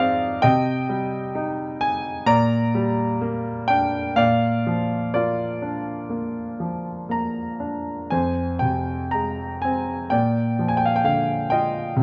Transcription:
0.00 0.39 G#2 medium
0.00 0.38 F3 soft
0.00 0.41 G#3 medium
0.00 0.41 C4 soft
0.00 0.44 D5 medium
0.00 0.43 D#5 medium
0.00 0.45 F5 medium
0.42 2.23 C3 medium
0.42 2.23 D#5 medium
0.42 1.84 G5 medium
0.89 2.23 G3 soft
1.35 2.24 D#4 soft
1.81 2.29 G#5 medium
2.26 4.13 A#2 medium
2.26 4.14 D5 medium
2.26 3.74 A#5 loud
2.75 4.14 G3 medium
3.21 4.15 A#3 medium
3.68 4.17 D4 medium
3.68 4.18 G5 medium
4.16 8.07 A#2 medium
4.16 5.12 D5 medium
4.16 5.10 F5 medium
4.67 6.57 F3 soft
5.14 6.08 A#3 soft
5.14 7.07 F4 soft
5.14 7.16 D5 medium
5.62 7.57 D4 soft
6.10 7.08 A#3 soft
6.60 8.08 F3 soft
7.09 8.08 A#3 soft
7.09 8.15 A#5 medium
7.60 8.10 D4 soft
8.10 10.08 F2 soft
8.10 10.08 C5 soft
8.10 8.64 G#5 medium
8.59 10.08 C3 soft
8.59 9.14 G5 medium
9.11 10.09 G#3 soft
9.11 9.59 A#5 medium
9.62 10.11 C4 soft
9.62 10.08 G#5 medium
10.10 11.94 A#2 medium
10.10 11.94 D5 soft
10.10 10.72 G5 medium
10.59 11.94 F3 soft
10.68 10.79 G#5 medium
10.77 10.88 G5 medium
10.85 10.96 F5 medium
10.96 11.06 G5 medium
11.04 11.94 D3 soft
11.04 11.53 F5 medium
11.50 11.96 F4 soft
11.50 12.02 D#5 medium
11.50 12.02 G5 medium
11.97 12.02 C3 medium

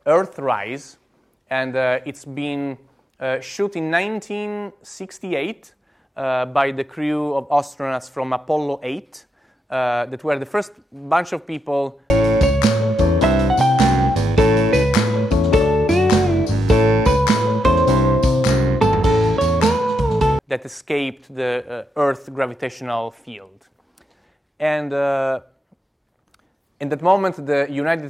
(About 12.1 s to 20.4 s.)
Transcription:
12.10 12.33 A1 loud
12.10 12.50 A2 medium
12.10 12.95 A2 medium
12.10 12.47 C#4 medium
12.10 12.48 E4 medium
12.10 12.48 A4 medium
12.10 12.42 C#5 medium
12.10 12.48 C#5 medium
12.24 closed hi-hat medium
12.41 12.58 C#2 loud
12.41 13.25 C#5 medium
12.41 kick loud
12.41 closed hi-hat medium
12.41 tambourine medium
12.63 12.91 A2 loud
12.63 snare loud
12.63 clap loud
12.63 closed hi-hat medium
12.63 tambourine loud
12.81 12.90 A4 medium
12.81 12.91 C#5 medium
12.98 13.16 E2 medium
12.98 13.17 E2 medium
12.98 13.21 C#4 medium
12.98 13.20 E4 medium
12.98 13.22 A4 medium
12.98 13.22 C#5 medium
12.98 kick medium
12.98 closed hi-hat medium
12.98 tambourine soft
13.20 13.50 C2 loud
13.20 13.50 G2 medium
13.20 14.11 C3 medium
13.20 14.19 C4 medium
13.20 14.20 E4 medium
13.20 14.20 G4 medium
13.20 14.20 C5 loud
13.20 13.50 E5 loud
13.20 closed hi-hat medium
13.20 tambourine soft
13.39 closed hi-hat medium
13.50 13.58 F#5 medium
13.57 13.75 C3 medium
13.57 14.13 G5 loud
13.57 snare soft
13.57 closed hi-hat medium
13.57 tambourine medium
13.78 14.07 C2 loud
13.78 14.08 F#2 medium
13.78 snare loud
13.78 clap medium
13.78 closed hi-hat loud
13.78 tambourine medium
14.15 14.33 G#1 medium
14.15 14.33 E2 medium
14.15 closed hi-hat medium
14.15 tambourine medium
14.37 14.65 A1 loud
14.37 14.82 A2 loud
14.37 15.28 A2 medium
14.37 14.80 C#4 medium
14.37 14.80 E4 medium
14.37 14.73 A4 medium
14.37 14.81 A4 medium
14.37 14.81 C#5 medium
14.37 kick loud
14.37 closed hi-hat medium
14.37 tambourine medium
14.57 closed hi-hat medium
14.73 14.91 C#2 medium
14.73 15.27 B4 loud
14.73 closed hi-hat medium
14.73 tambourine medium
14.95 15.23 A2 medium
14.95 snare loud
14.95 clap loud
14.95 closed hi-hat medium
14.95 tambourine loud
15.14 15.23 A4 medium
15.14 15.24 C#5 medium
15.31 15.49 E2 medium
15.31 15.53 C#4 medium
15.31 15.54 E4 medium
15.31 15.52 A4 medium
15.31 15.52 C#5 medium
15.31 kick medium
15.31 closed hi-hat medium
15.31 tambourine soft
15.43 snare soft
15.52 15.82 D2 loud
15.52 16.44 D3 medium
15.52 16.52 D4 medium
15.52 16.52 F#4 medium
15.52 16.52 A4 medium
15.52 15.87 A4 loud
15.52 15.61 C#5 medium
15.52 kick medium
15.52 closed hi-hat medium
15.52 tambourine soft
15.60 16.56 D5 loud
15.89 16.07 F#2 loud
15.89 16.31 F#4 loud
15.89 snare soft
15.89 closed hi-hat medium
15.89 tambourine medium
16.11 16.40 F#1 loud
16.11 snare loud
16.11 clap medium
16.11 closed hi-hat medium
16.11 tambourine medium
16.31 16.44 E4 loud
16.47 16.66 G#1 loud
16.47 16.66 F#2 medium
16.47 open hi-hat medium
16.47 tambourine medium
16.69 16.98 A1 loud
16.69 17.15 A2 loud
16.69 17.61 A2 medium
16.69 17.13 C#4 medium
16.69 17.13 E4 medium
16.69 17.07 A4 medium
16.69 17.14 A4 medium
16.69 17.14 C#5 medium
16.69 kick loud
16.69 closed hi-hat medium
16.69 tambourine medium
17.05 17.24 C#2 loud
17.05 17.65 B4 medium
17.05 kick loud
17.05 closed hi-hat medium
17.05 tambourine medium
17.28 17.57 A2 medium
17.28 snare loud
17.28 clap loud
17.28 closed hi-hat medium
17.28 tambourine loud
17.45 17.56 A4 medium
17.45 17.57 C#5 medium
17.64 17.82 E2 medium
17.64 17.83 E2 medium
17.64 17.87 C#4 medium
17.64 17.87 E4 medium
17.64 17.88 A4 medium
17.64 18.78 C5 medium
17.64 17.88 C#5 medium
17.64 kick medium
17.64 closed hi-hat medium
17.76 snare soft
17.87 18.15 C2 loud
17.87 18.16 G2 medium
17.87 18.78 C3 medium
17.87 18.86 C4 medium
17.87 18.87 E4 medium
17.87 18.87 G4 medium
17.87 18.87 C5 medium
17.87 closed hi-hat medium
17.87 tambourine soft
18.23 18.41 C3 loud
18.23 kick medium
18.23 closed hi-hat medium
18.23 tambourine medium
18.45 18.74 C2 medium
18.45 18.75 F#2 medium
18.45 snare medium
18.45 clap medium
18.45 tambourine medium
18.81 18.99 G#1 loud
18.81 19.00 E2 medium
18.81 19.03 A4 medium
18.81 mid tom loud
18.81 tambourine medium
18.93 floor tom loud
19.04 19.32 A1 loud
19.04 19.33 A2 medium
19.04 19.95 A2 medium
19.04 19.65 C#4 medium
19.04 19.65 E4 medium
19.04 19.13 G#4 medium
19.04 19.38 A4 medium
19.04 kick loud
19.04 crash medium
19.04 tambourine soft
19.12 19.69 A4 medium
19.23 closed hi-hat soft
19.38 19.72 E2 medium
19.38 19.62 C#5 medium
19.38 closed hi-hat medium
19.38 tambourine medium
19.62 20.09 B4 medium
19.62 snare loud
19.62 clap loud
19.62 closed hi-hat medium
19.62 tambourine loud
19.98 20.07 C#2 medium
19.98 kick medium
19.98 closed hi-hat medium
20.09 20.19 A1 medium
20.09 20.21 A4 medium
20.09 snare soft
20.21 20.39 C#2 medium
20.21 20.39 B2 medium
20.21 20.39 A4 medium
20.21 kick medium
20.21 closed hi-hat medium
20.21 tambourine soft

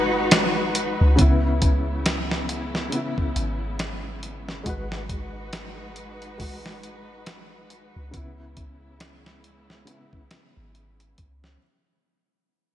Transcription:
0.00 0.96 G#1 medium
0.00 1.12 G#3 medium
0.00 4.62 G#3 medium
0.00 1.15 D#4 medium
0.00 1.14 F#4 medium
0.00 1.15 F#4 medium
0.00 1.15 B4 medium
0.31 snare loud
0.31 closed hi-hat medium
0.75 closed hi-hat medium
1.01 2.89 C#2 loud
1.16 2.86 C#3 medium
1.16 4.63 C#3 medium
1.16 4.62 B3 medium
1.16 2.88 B3 medium
1.16 4.62 E4 medium
1.16 kick loud
1.16 closed hi-hat medium
1.21 2.89 E4 medium
1.62 kick medium
1.62 closed hi-hat medium
2.06 snare loud
2.06 closed hi-hat medium
2.31 snare soft
2.49 closed hi-hat medium
2.75 snare soft
2.90 4.60 C#3 medium
2.90 4.62 B3 medium
2.90 closed hi-hat medium
2.95 4.63 E4 medium
3.18 kick medium
3.36 4.63 G#1 medium
3.36 closed hi-hat medium
3.79 snare loud
3.79 closed hi-hat medium
4.23 closed hi-hat medium
4.49 snare soft
4.64 7.91 G#1 loud
4.64 6.34 G#3 medium
4.64 8.10 G#3 medium
4.64 8.10 D#4 medium
4.64 8.10 F#4 medium
4.64 6.36 F#4 medium
4.64 8.10 B4 medium
4.64 kick medium
4.64 closed hi-hat medium
4.69 6.37 B4 medium
4.92 snare soft
5.09 kick medium
5.09 closed hi-hat medium
5.53 snare loud
5.53 closed hi-hat medium
5.96 closed hi-hat medium
6.22 closed hi-hat soft
6.38 8.08 G#3 medium
6.38 8.10 F#4 medium
6.38 kick loud
6.38 open hi-hat medium
6.43 8.11 B4 medium
6.66 snare soft
6.83 closed hi-hat medium
7.26 snare loud
7.26 closed hi-hat medium
7.70 closed hi-hat medium
7.96 9.84 C#2 medium
8.11 9.82 C#3 medium
8.11 11.58 C#3 medium
8.11 11.59 G#3 medium
8.11 9.83 B3 medium
8.11 11.59 B3 medium
8.11 11.59 E4 medium
8.11 kick loud
8.11 closed hi-hat medium
8.17 9.85 E4 medium
8.57 kick medium
8.57 closed hi-hat medium
9.00 snare loud
9.00 closed hi-hat medium
9.26 snare soft
9.44 closed hi-hat medium
9.70 snare soft
9.85 11.56 C#3 medium
9.85 11.57 B3 medium
9.85 closed hi-hat medium
9.91 11.59 E4 medium
10.13 kick medium
10.31 snare loud
10.31 closed hi-hat medium
10.57 11.15 G#1 loud
10.75 closed hi-hat soft
11.00 closed hi-hat soft
11.18 11.57 C#2 medium
11.18 kick medium
11.18 closed hi-hat medium
11.44 snare soft

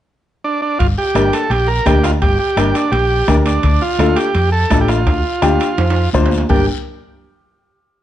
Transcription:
0.44 0.61 D4 medium
0.62 0.78 D4 medium
0.79 0.94 G1 medium
0.79 0.87 F4 loud
0.79 bombo low medium
0.79 high conga soft
0.79 high timbale medium
0.79 long guiro medium
0.98 1.34 G4 medium
1.15 1.29 G1 medium
1.15 1.40 D4 medium
1.15 1.40 G4 medium
1.15 1.40 A#4 medium
1.15 bombo rim medium
1.15 high conga medium
1.15 high timbale medium
1.15 short guiro medium
1.33 1.51 A4 medium
1.33 high timbale medium
1.33 short guiro medium
1.50 1.79 A#1 loud
1.50 1.69 G4 medium
1.50 high conga soft
1.50 high timbale medium
1.50 long guiro medium
1.68 1.86 A#4 loud
1.86 2.23 D2 medium
1.86 2.11 D4 medium
1.86 2.04 G4 loud
1.86 2.11 G4 medium
1.86 2.11 A#4 medium
1.86 bombo low medium
1.86 bombo rim medium
1.86 high conga medium
1.86 high timbale medium
1.86 short guiro medium
2.03 2.12 F4 medium
2.03 bombo rim medium
2.03 high timbale medium
2.03 short guiro medium
2.22 2.36 G1 medium
2.22 2.38 G4 loud
2.22 bombo low medium
2.22 high conga soft
2.22 high timbale medium
2.22 long guiro medium
2.39 2.76 G4 medium
2.57 2.71 G1 medium
2.57 2.82 D4 medium
2.57 2.82 G4 medium
2.57 2.82 A#4 medium
2.57 bombo rim medium
2.57 high conga medium
2.57 high timbale medium
2.57 short guiro medium
2.75 2.91 D4 medium
2.75 high timbale medium
2.75 short guiro medium
2.92 3.21 A#1 loud
2.92 3.29 G4 loud
2.92 high conga soft
2.92 high timbale medium
2.92 long guiro medium
3.28 3.57 D2 medium
3.28 3.53 D4 medium
3.28 3.36 D4 medium
3.28 3.53 G4 medium
3.28 3.53 A#4 medium
3.28 bombo low medium
3.28 bombo rim medium
3.28 high conga medium
3.28 high timbale medium
3.28 short guiro medium
3.46 3.83 D4 medium
3.46 high timbale medium
3.46 short guiro medium
3.63 3.78 D2 medium
3.63 bombo low medium
3.63 high conga soft
3.63 high timbale medium
3.63 long guiro medium
3.82 4.18 F4 medium
3.98 4.13 D2 medium
3.98 4.24 D4 medium
3.98 4.24 F4 medium
3.98 4.24 A4 medium
3.98 bombo rim medium
3.98 high conga medium
3.98 high timbale medium
3.98 short guiro medium
4.16 4.50 G4 medium
4.16 high timbale medium
4.16 short guiro medium
4.35 4.64 F2 loud
4.35 high conga soft
4.35 high timbale medium
4.35 long guiro medium
4.52 4.79 A4 loud
4.70 5.06 A1 medium
4.70 4.95 D4 medium
4.70 4.96 F4 medium
4.70 4.96 A4 medium
4.70 bombo low medium
4.70 bombo rim medium
4.70 high conga medium
4.70 high timbale medium
4.70 low timbale medium
4.70 short guiro medium
4.81 4.88 G4 medium
4.88 6.10 F4 medium
4.88 bombo rim medium
4.88 high timbale medium
4.88 short guiro medium
5.06 5.21 D2 medium
5.06 bombo low medium
5.06 high conga soft
5.06 high timbale medium
5.06 long guiro medium
5.42 5.57 D2 medium
5.42 5.67 D4 medium
5.42 5.67 F4 medium
5.42 5.68 G4 loud
5.42 bombo rim medium
5.42 high conga medium
5.42 high timbale medium
5.42 short guiro medium
5.60 high timbale medium
5.60 short guiro medium
5.78 6.07 F2 loud
5.78 high conga soft
5.78 high timbale medium
5.78 long guiro medium
5.90 high timbale medium
6.13 6.43 D2 medium
6.13 6.39 D4 medium
6.13 6.39 F4 medium
6.13 6.39 C5 medium
6.13 bombo low medium
6.13 bombo rim medium
6.13 high conga medium
6.13 short guiro medium
6.26 low timbale medium
6.31 short guiro medium
6.38 low timbale medium
6.49 6.66 G1 medium
6.49 6.66 D4 medium
6.49 6.66 G4 medium
6.49 6.66 A#4 medium
6.49 bombo low medium
6.49 low conga medium
6.49 low timbale medium
6.49 long guiro medium

